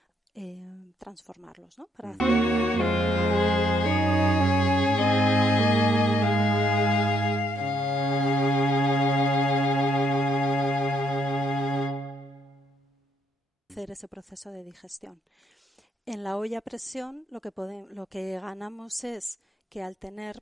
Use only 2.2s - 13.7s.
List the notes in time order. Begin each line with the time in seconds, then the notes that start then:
Already playing: D#2 F#4 C5
2.28 A#3 C#5
2.79 F2 G#3 F4 C5
3.33 G#4
3.85 F#2 D#4 G#4 C#5
4.40 C#4
4.97 G#2 C4 D#5
5.59 A#3
6.22 G#3 G#4 F5
7.60 C#3 C#4 G#4 F5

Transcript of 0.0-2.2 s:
eh, transformarlos, ¿no? Para mm.